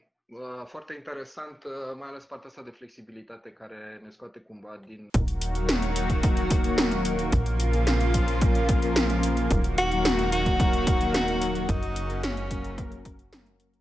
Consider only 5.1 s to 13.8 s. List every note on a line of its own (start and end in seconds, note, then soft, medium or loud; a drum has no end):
5.14 7.30 D#1 medium
5.14 7.30 D#3 medium
5.14 5.23 F#3 medium
5.14 7.30 F#3 medium
5.14 5.23 A#3 medium
5.14 13.81 A#3 medium
5.14 5.23 D#4 medium
5.14 7.30 F#4 medium
5.14 5.23 A#4 medium
5.14 kick loud
5.14 closed hi-hat medium
5.28 closed hi-hat soft
5.41 closed hi-hat medium
5.55 5.69 F#3 medium
5.55 5.69 A#3 medium
5.55 5.69 D#4 medium
5.55 5.69 A#4 medium
5.55 closed hi-hat soft
5.69 snare loud
5.69 closed hi-hat medium
5.82 closed hi-hat soft
5.96 6.20 F#3 medium
5.96 6.20 A#3 medium
5.96 6.20 D#4 medium
5.96 6.20 A#4 medium
5.96 closed hi-hat medium
6.10 kick medium
6.10 closed hi-hat soft
6.23 6.61 F#3 medium
6.23 6.61 A#3 medium
6.23 6.61 D#4 medium
6.23 6.61 A#4 loud
6.23 kick loud
6.23 closed hi-hat medium
6.37 closed hi-hat soft
6.51 kick loud
6.51 closed hi-hat medium
6.64 6.88 F#3 medium
6.64 6.88 A#3 medium
6.64 6.88 D#4 medium
6.64 6.88 A#4 loud
6.64 closed hi-hat soft
6.78 snare loud
6.78 closed hi-hat medium
6.91 7.29 F#3 loud
6.91 7.29 A#3 medium
6.91 7.29 D#4 medium
6.91 7.29 A#4 loud
6.91 closed hi-hat soft
7.05 closed hi-hat medium
7.19 closed hi-hat soft
7.32 9.48 A#1 medium
7.32 9.49 C#3 medium
7.32 7.41 F3 medium
7.32 9.49 F3 medium
7.32 7.41 A#3 medium
7.32 7.41 C#4 medium
7.32 9.49 F4 medium
7.32 7.41 A#4 medium
7.32 kick loud
7.32 closed hi-hat medium
7.46 closed hi-hat soft
7.60 closed hi-hat medium
7.73 7.87 F3 medium
7.73 7.87 A#3 medium
7.73 7.87 C#4 medium
7.73 7.87 A#4 medium
7.73 closed hi-hat soft
7.87 snare loud
7.87 closed hi-hat medium
8.01 closed hi-hat soft
8.14 8.38 F3 medium
8.14 8.38 A#3 medium
8.14 8.38 C#4 medium
8.14 8.38 A#4 medium
8.14 kick medium
8.14 closed hi-hat medium
8.28 closed hi-hat soft
8.41 8.79 F3 medium
8.41 8.79 A#3 medium
8.41 8.79 C#4 medium
8.41 8.79 A#4 loud
8.41 kick loud
8.41 closed hi-hat medium
8.55 closed hi-hat soft
8.69 kick loud
8.69 closed hi-hat medium
8.82 9.06 F3 medium
8.82 9.06 A#3 medium
8.82 9.06 C#4 medium
8.82 9.06 A#4 loud
8.82 closed hi-hat soft
8.96 snare loud
8.96 closed hi-hat medium
9.10 9.47 F3 medium
9.10 9.47 A#3 medium
9.10 9.47 C#4 medium
9.10 9.47 A#4 loud
9.10 closed hi-hat soft
9.23 closed hi-hat medium
9.37 closed hi-hat soft
9.51 11.66 D#1 medium
9.51 11.67 D#3 medium
9.51 13.81 F#3 medium
9.51 9.59 F#3 medium
9.51 9.59 A#3 medium
9.51 9.59 D#4 medium
9.51 13.81 F#4 medium
9.51 9.59 A#4 medium
9.51 kick loud
9.51 closed hi-hat medium
9.64 closed hi-hat soft
9.78 10.29 F#4 loud
9.78 closed hi-hat medium
9.91 10.05 F#3 medium
9.91 10.05 A#3 medium
9.91 10.05 D#4 medium
9.91 10.05 A#4 medium
9.91 closed hi-hat soft
10.05 snare loud
10.05 closed hi-hat medium
10.19 closed hi-hat soft
10.32 10.56 F#3 medium
10.32 10.56 A#3 medium
10.32 10.56 D#4 medium
10.32 11.10 F#4 loud
10.32 10.56 A#4 medium
10.32 closed hi-hat medium
10.46 kick medium
10.46 closed hi-hat soft
10.60 10.97 F#3 medium
10.60 10.97 A#3 medium
10.60 10.97 D#4 medium
10.60 10.97 A#4 loud
10.60 kick loud
10.60 closed hi-hat medium
10.73 closed hi-hat soft
10.87 kick loud
10.87 closed hi-hat medium
11.01 11.25 F#3 medium
11.01 11.25 A#3 medium
11.01 11.25 D#4 medium
11.01 11.25 A#4 loud
11.01 closed hi-hat soft
11.14 11.70 F#4 loud
11.14 snare loud
11.14 closed hi-hat medium
11.28 11.66 F#3 loud
11.28 11.66 A#3 medium
11.28 11.66 D#4 medium
11.28 11.66 A#4 loud
11.28 closed hi-hat soft
11.42 closed hi-hat medium
11.55 closed hi-hat soft
11.69 13.81 F#1 medium
11.69 13.81 C#3 medium
11.69 11.77 F#3 medium
11.69 11.77 A#3 medium
11.69 11.77 C#4 medium
11.69 12.23 D#4 loud
11.69 11.77 A#4 medium
11.69 kick loud
11.69 closed hi-hat medium
11.83 closed hi-hat soft
11.96 closed hi-hat medium
12.10 12.23 F#3 medium
12.10 12.23 A#3 medium
12.10 12.23 C#4 medium
12.10 12.23 A#4 medium
12.10 closed hi-hat soft
12.23 13.01 C#4 medium
12.23 snare loud
12.23 closed hi-hat medium
12.37 closed hi-hat soft
12.51 12.75 F#3 medium
12.51 12.75 A#3 medium
12.51 12.75 C#4 medium
12.51 12.75 A#4 medium
12.51 kick medium
12.51 closed hi-hat medium
12.64 closed hi-hat soft
12.78 13.16 F#3 medium
12.78 13.16 A#3 medium
12.78 13.15 C#4 medium
12.78 13.15 A#4 loud
12.78 kick loud
12.78 closed hi-hat medium
12.92 closed hi-hat soft
13.05 kick loud
13.05 closed hi-hat medium
13.19 closed hi-hat soft
13.32 13.56 F#3 medium
13.32 13.56 A#3 medium
13.32 13.56 C#4 medium
13.32 13.56 A#4 medium
13.32 snare loud
13.32 closed hi-hat medium
13.46 closed hi-hat soft
13.60 13.81 F#3 medium
13.60 13.81 A#3 medium
13.60 13.81 C#4 medium
13.60 13.81 A#4 medium
13.60 closed hi-hat medium
13.74 closed hi-hat soft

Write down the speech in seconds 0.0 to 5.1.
Uh, Foarte interesant, uh, mai ales partea asta de flexibilitate care ne scoate cumva din